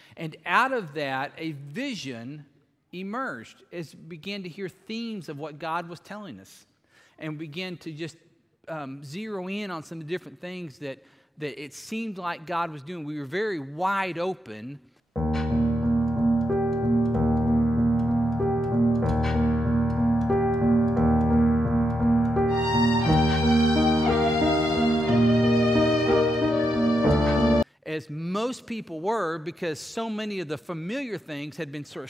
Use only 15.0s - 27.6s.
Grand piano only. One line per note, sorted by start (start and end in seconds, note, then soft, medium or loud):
15.16 17.10 D#2 soft
15.50 16.04 A#2 soft
15.83 16.36 A#3 soft
16.16 16.68 A#2 soft
16.50 17.01 G4 soft
16.82 17.33 A#2 soft
17.15 19.00 D#2 soft
17.45 17.96 A#3 soft
17.77 18.27 A#2 soft
18.08 18.59 A#3 soft
18.40 18.91 G4 soft
18.72 19.22 A#2 soft
19.02 20.92 D#2 soft
19.34 19.85 A#3 soft
19.65 20.16 A#2 soft
19.97 20.49 A#3 soft
20.30 20.83 G4 soft
20.61 21.16 A#2 soft
20.97 23.03 D#2 soft
21.30 21.86 A#3 soft
21.65 22.22 A#2 soft
22.00 22.58 A#3 soft
22.36 22.94 G4 soft
22.73 23.08 A#2 soft
23.08 25.05 D#2 soft
23.42 23.95 A#3 soft
23.76 24.28 D#4 soft
24.09 24.62 A#4 soft
24.41 24.95 D#4 soft
24.74 25.29 A#3 soft
25.09 25.62 A#2 soft
25.43 25.96 A#3 soft
25.75 26.28 D#4 soft
26.08 26.60 A#4 soft
26.42 26.93 D#4 soft
26.73 27.05 A#3 soft
27.05 27.63 D2 soft
27.37 27.63 A#3 soft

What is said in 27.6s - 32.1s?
as most people were, because so many of the familiar things had been sort of